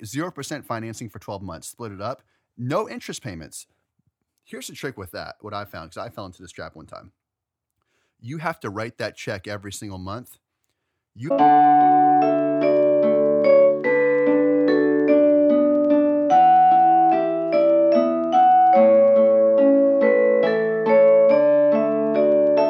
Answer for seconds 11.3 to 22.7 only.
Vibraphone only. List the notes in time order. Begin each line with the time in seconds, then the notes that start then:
11.39 F#5
12.22 E5
12.63 D5
13.44 C#5
13.84 B4
14.68 A4
15.08 D5
16.30 F#5
17.12 E5
17.52 D5
17.92 E5
18.33 F#5
18.73 C#5
20.03 B4
20.47 A4
20.89 C#5
21.31 D5
21.75 E5
22.16 D5
22.58 E5